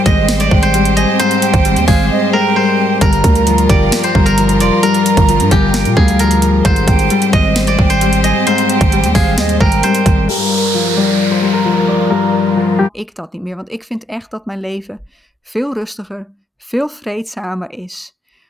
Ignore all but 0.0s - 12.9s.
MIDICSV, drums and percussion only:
0, 0, Header, 1, 2, 480
1, 0, Start_track
1, 0, Tempo, 454545
1, 1262, Time_signature, 4, 2, 24, 8
1, 13616, End_track
2, 0, Start_track
2, 0, Title_t, "Drums"
2, 62, Note_on_c, 9, 36, 90
2, 62, Note_on_c, 9, 42, 63
2, 167, Note_off_c, 9, 36, 0
2, 167, Note_off_c, 9, 42, 0
2, 301, Note_on_c, 9, 38, 120
2, 301, Note_on_c, 9, 42, 83
2, 407, Note_off_c, 9, 38, 0
2, 407, Note_off_c, 9, 42, 0
2, 422, Note_on_c, 9, 42, 64
2, 527, Note_off_c, 9, 42, 0
2, 542, Note_on_c, 9, 36, 94
2, 648, Note_off_c, 9, 36, 0
2, 661, Note_on_c, 9, 42, 65
2, 767, Note_off_c, 9, 42, 0
2, 782, Note_on_c, 9, 42, 91
2, 887, Note_off_c, 9, 42, 0
2, 902, Note_on_c, 9, 42, 69
2, 1008, Note_off_c, 9, 42, 0
2, 1022, Note_on_c, 9, 42, 70
2, 1128, Note_off_c, 9, 42, 0
2, 1263, Note_on_c, 9, 42, 78
2, 1368, Note_off_c, 9, 42, 0
2, 1383, Note_on_c, 9, 42, 58
2, 1488, Note_off_c, 9, 42, 0
2, 1502, Note_on_c, 9, 42, 87
2, 1608, Note_off_c, 9, 42, 0
2, 1622, Note_on_c, 9, 36, 97
2, 1622, Note_on_c, 9, 42, 57
2, 1728, Note_off_c, 9, 36, 0
2, 1728, Note_off_c, 9, 42, 0
2, 1743, Note_on_c, 9, 42, 73
2, 1848, Note_off_c, 9, 42, 0
2, 1863, Note_on_c, 9, 42, 59
2, 1969, Note_off_c, 9, 42, 0
2, 1983, Note_on_c, 9, 36, 91
2, 1983, Note_on_c, 9, 46, 71
2, 2088, Note_off_c, 9, 36, 0
2, 2088, Note_off_c, 9, 46, 0
2, 3182, Note_on_c, 9, 36, 115
2, 3182, Note_on_c, 9, 42, 79
2, 3287, Note_off_c, 9, 42, 0
2, 3288, Note_off_c, 9, 36, 0
2, 3302, Note_on_c, 9, 42, 58
2, 3408, Note_off_c, 9, 42, 0
2, 3421, Note_on_c, 9, 36, 98
2, 3422, Note_on_c, 9, 42, 91
2, 3527, Note_off_c, 9, 36, 0
2, 3528, Note_off_c, 9, 42, 0
2, 3542, Note_on_c, 9, 42, 56
2, 3648, Note_off_c, 9, 42, 0
2, 3662, Note_on_c, 9, 42, 75
2, 3768, Note_off_c, 9, 42, 0
2, 3782, Note_on_c, 9, 42, 59
2, 3888, Note_off_c, 9, 42, 0
2, 3902, Note_on_c, 9, 36, 92
2, 3902, Note_on_c, 9, 42, 67
2, 4007, Note_off_c, 9, 42, 0
2, 4008, Note_off_c, 9, 36, 0
2, 4142, Note_on_c, 9, 38, 122
2, 4142, Note_on_c, 9, 42, 81
2, 4247, Note_off_c, 9, 42, 0
2, 4248, Note_off_c, 9, 38, 0
2, 4262, Note_on_c, 9, 42, 66
2, 4368, Note_off_c, 9, 42, 0
2, 4382, Note_on_c, 9, 36, 91
2, 4488, Note_off_c, 9, 36, 0
2, 4502, Note_on_c, 9, 42, 62
2, 4608, Note_off_c, 9, 42, 0
2, 4622, Note_on_c, 9, 42, 86
2, 4728, Note_off_c, 9, 42, 0
2, 4743, Note_on_c, 9, 42, 66
2, 4848, Note_off_c, 9, 42, 0
2, 4862, Note_on_c, 9, 42, 71
2, 4968, Note_off_c, 9, 42, 0
2, 5102, Note_on_c, 9, 42, 75
2, 5207, Note_off_c, 9, 42, 0
2, 5222, Note_on_c, 9, 42, 58
2, 5327, Note_off_c, 9, 42, 0
2, 5342, Note_on_c, 9, 42, 89
2, 5448, Note_off_c, 9, 42, 0
2, 5462, Note_on_c, 9, 36, 99
2, 5462, Note_on_c, 9, 42, 54
2, 5567, Note_off_c, 9, 36, 0
2, 5567, Note_off_c, 9, 42, 0
2, 5582, Note_on_c, 9, 42, 76
2, 5688, Note_off_c, 9, 42, 0
2, 5702, Note_on_c, 9, 42, 59
2, 5807, Note_off_c, 9, 42, 0
2, 5821, Note_on_c, 9, 42, 66
2, 5822, Note_on_c, 9, 36, 89
2, 5927, Note_off_c, 9, 36, 0
2, 5927, Note_off_c, 9, 42, 0
2, 6061, Note_on_c, 9, 38, 122
2, 6061, Note_on_c, 9, 42, 81
2, 6166, Note_off_c, 9, 42, 0
2, 6167, Note_off_c, 9, 38, 0
2, 6182, Note_on_c, 9, 42, 63
2, 6287, Note_off_c, 9, 42, 0
2, 6302, Note_on_c, 9, 36, 93
2, 6407, Note_off_c, 9, 36, 0
2, 6421, Note_on_c, 9, 42, 64
2, 6527, Note_off_c, 9, 42, 0
2, 6541, Note_on_c, 9, 42, 88
2, 6647, Note_off_c, 9, 42, 0
2, 6661, Note_on_c, 9, 42, 67
2, 6767, Note_off_c, 9, 42, 0
2, 6781, Note_on_c, 9, 42, 70
2, 6887, Note_off_c, 9, 42, 0
2, 7021, Note_on_c, 9, 42, 78
2, 7022, Note_on_c, 9, 36, 116
2, 7127, Note_off_c, 9, 36, 0
2, 7127, Note_off_c, 9, 42, 0
2, 7141, Note_on_c, 9, 42, 58
2, 7247, Note_off_c, 9, 42, 0
2, 7261, Note_on_c, 9, 36, 100
2, 7261, Note_on_c, 9, 42, 90
2, 7367, Note_off_c, 9, 36, 0
2, 7367, Note_off_c, 9, 42, 0
2, 7381, Note_on_c, 9, 42, 54
2, 7486, Note_off_c, 9, 42, 0
2, 7501, Note_on_c, 9, 42, 75
2, 7607, Note_off_c, 9, 42, 0
2, 7622, Note_on_c, 9, 42, 59
2, 7727, Note_off_c, 9, 42, 0
2, 7742, Note_on_c, 9, 36, 93
2, 7742, Note_on_c, 9, 42, 67
2, 7847, Note_off_c, 9, 42, 0
2, 7848, Note_off_c, 9, 36, 0
2, 7982, Note_on_c, 9, 38, 123
2, 7982, Note_on_c, 9, 42, 81
2, 8087, Note_off_c, 9, 38, 0
2, 8087, Note_off_c, 9, 42, 0
2, 8102, Note_on_c, 9, 42, 62
2, 8208, Note_off_c, 9, 42, 0
2, 8222, Note_on_c, 9, 36, 91
2, 8328, Note_off_c, 9, 36, 0
2, 8342, Note_on_c, 9, 42, 65
2, 8447, Note_off_c, 9, 42, 0
2, 8462, Note_on_c, 9, 42, 88
2, 8568, Note_off_c, 9, 42, 0
2, 8582, Note_on_c, 9, 42, 69
2, 8687, Note_off_c, 9, 42, 0
2, 8702, Note_on_c, 9, 42, 71
2, 8808, Note_off_c, 9, 42, 0
2, 8942, Note_on_c, 9, 42, 78
2, 9048, Note_off_c, 9, 42, 0
2, 9062, Note_on_c, 9, 42, 58
2, 9168, Note_off_c, 9, 42, 0
2, 9182, Note_on_c, 9, 42, 89
2, 9288, Note_off_c, 9, 42, 0
2, 9302, Note_on_c, 9, 36, 101
2, 9302, Note_on_c, 9, 42, 55
2, 9408, Note_off_c, 9, 36, 0
2, 9408, Note_off_c, 9, 42, 0
2, 9422, Note_on_c, 9, 42, 75
2, 9528, Note_off_c, 9, 42, 0
2, 9542, Note_on_c, 9, 42, 58
2, 9648, Note_off_c, 9, 42, 0
2, 9662, Note_on_c, 9, 36, 89
2, 9662, Note_on_c, 9, 46, 71
2, 9767, Note_off_c, 9, 46, 0
2, 9768, Note_off_c, 9, 36, 0
2, 9902, Note_on_c, 9, 38, 121
2, 9902, Note_on_c, 9, 42, 80
2, 10008, Note_off_c, 9, 38, 0
2, 10008, Note_off_c, 9, 42, 0
2, 10023, Note_on_c, 9, 42, 63
2, 10128, Note_off_c, 9, 42, 0
2, 10143, Note_on_c, 9, 36, 90
2, 10248, Note_off_c, 9, 36, 0
2, 10263, Note_on_c, 9, 42, 64
2, 10368, Note_off_c, 9, 42, 0
2, 10383, Note_on_c, 9, 42, 89
2, 10488, Note_off_c, 9, 42, 0
2, 10502, Note_on_c, 9, 42, 67
2, 10608, Note_off_c, 9, 42, 0
2, 10622, Note_on_c, 9, 36, 102
2, 10622, Note_on_c, 9, 42, 68
2, 10727, Note_off_c, 9, 36, 0
2, 10728, Note_off_c, 9, 42, 0
2, 13616, End_track
0, 0, End_of_file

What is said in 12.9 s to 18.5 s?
ik dat niet meer? Want ik vind echt dat mijn leven veel rustiger, veel vreedzamer is.